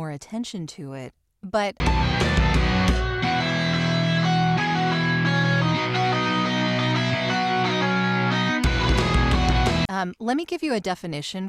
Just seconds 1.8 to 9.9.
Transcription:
Already playing: distorted electric guitar B2 F#3 B3
1.86 picked electric bass D#2, overdriven electric guitar A5, kick, crash
2.03 overdriven electric guitar G5
2.20 picked electric bass D#2, distorted electric guitar B2 F#3 B3, overdriven electric guitar D5, snare, crash
2.37 picked electric bass D#2, overdriven electric guitar A4, kick
2.54 picked electric bass D#2, overdriven electric guitar F#4, kick, crash
2.72 picked electric bass F#2
2.88 kick, crash
3.22 distorted electric guitar E2 B2 E3, overdriven electric guitar F#4 F#5
3.40 overdriven electric guitar E4 E5
3.74 overdriven electric guitar E4 E5
4.24 overdriven electric guitar F#4 F#5
4.57 distorted electric guitar E2 B2 E3, overdriven electric guitar G#4 G#5
4.75 overdriven electric guitar F#4 F#5
4.90 overdriven electric guitar E4 E5
5.26 overdriven electric guitar C#4 C#5
5.43 overdriven electric guitar C#4 C#5
5.61 overdriven electric guitar D#4 D#5
5.74 distorted electric guitar B2 F#3 B3
5.95 overdriven electric guitar F#4 F#5
6.12 overdriven electric guitar D#4 D#5
6.46 overdriven electric guitar D#4 D#5
6.79 overdriven electric guitar D#4 D#5
6.96 overdriven electric guitar E4 E5
7.11 distorted electric guitar B2 F#3 B3
7.30 overdriven electric guitar F#4 F#5
7.64 overdriven electric guitar D#4 D#5
7.81 overdriven electric guitar C#4 C#5
8.31 overdriven electric guitar D#4 D#5
8.63 picked electric bass E1, distorted electric guitar E2 B2 E3, overdriven electric guitar B4 B5, kick, crash
8.82 picked electric bass B1, overdriven electric guitar B4 B5
8.89 kick
8.97 picked electric bass E1, overdriven electric guitar G#4, snare, crash
9.02 overdriven electric guitar G#5
9.14 picked electric bass E1, distorted electric guitar E2 B2 E3, kick
9.31 picked electric bass E2, overdriven electric guitar F#4 F#5, kick, crash
9.49 picked electric bass B1, overdriven electric guitar F#4 F#5, kick
9.66 picked electric bass E1, overdriven electric guitar E4 E5, snare, crash
9.82 picked electric bass E1

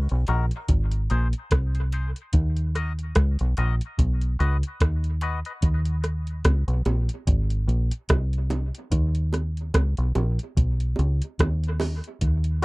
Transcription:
0.09 fingered electric bass B1, closed hi-hat
0.27 fingered electric bass A#1, synth stab D#4 F#4 A#4, closed hi-hat, high bongo
0.51 closed hi-hat
0.68 fingered electric bass G#1, kick, closed hi-hat
0.92 closed hi-hat
1.10 fingered electric bass A#1, synth stab D#4 G#4 C5, closed hi-hat
1.33 closed hi-hat
1.51 fingered electric bass C2, kick, cross-stick, closed hi-hat, high bongo
1.75 synth stab G#4 C5, closed hi-hat
1.92 synth stab D#4 G#4 C5, closed hi-hat, high bongo, low bongo
2.16 closed hi-hat
2.33 fingered electric bass D#2, kick, closed hi-hat
2.57 closed hi-hat
2.75 synth stab F#4 A#4 D#5, cross-stick, closed hi-hat
2.99 closed hi-hat
3.15 fingered electric bass C#2, kick, cross-stick, closed hi-hat, high bongo
3.39 fingered electric bass B1, closed hi-hat
3.57 fingered electric bass A#1, synth stab F#4 A#4 D#5, closed hi-hat, high bongo
3.81 closed hi-hat
3.98 fingered electric bass B1, kick, closed hi-hat
4.21 closed hi-hat
4.39 fingered electric bass C#2, synth stab F#4 B4 D#5, closed hi-hat
4.63 closed hi-hat
4.80 fingered electric bass D#2, kick, cross-stick, closed hi-hat, high bongo
5.04 closed hi-hat
5.21 synth stab F#4 B4 D#5, closed hi-hat, high bongo, low bongo
5.45 synth stab B4 D#5, closed hi-hat
5.62 fingered electric bass D#2, kick, closed hi-hat
5.85 closed hi-hat
6.04 cross-stick, closed hi-hat
6.27 closed hi-hat
6.45 fingered electric bass C#2, kick, cross-stick, closed hi-hat, high bongo
6.68 fingered electric bass B1, closed hi-hat
6.85 fingered electric bass A#1, closed hi-hat, high bongo
7.09 closed hi-hat
7.27 fingered electric bass G#1, kick, closed hi-hat
7.50 closed hi-hat
7.68 fingered electric bass A#1, closed hi-hat
7.91 closed hi-hat
8.09 fingered electric bass C2, kick, cross-stick, closed hi-hat, high bongo
8.33 closed hi-hat
8.50 closed hi-hat, high bongo, low bongo
8.75 closed hi-hat
8.92 fingered electric bass D#2, kick, closed hi-hat
9.15 closed hi-hat
9.33 cross-stick, closed hi-hat, high bongo
9.57 closed hi-hat
9.74 fingered electric bass C#2, kick, cross-stick, closed hi-hat, high bongo
9.97 fingered electric bass B1, closed hi-hat
10.15 fingered electric bass A#1, closed hi-hat, high bongo
10.39 closed hi-hat
10.57 fingered electric bass B1, kick, closed hi-hat
10.80 closed hi-hat
10.96 fingered electric bass C#2, closed hi-hat, high bongo
11.22 closed hi-hat
11.39 fingered electric bass D#2, kick, cross-stick, closed hi-hat, high bongo
11.64 closed hi-hat
11.80 cross-stick, open hi-hat, high bongo, low bongo
12.04 closed hi-hat
12.21 fingered electric bass D#2, kick, closed hi-hat
12.44 closed hi-hat

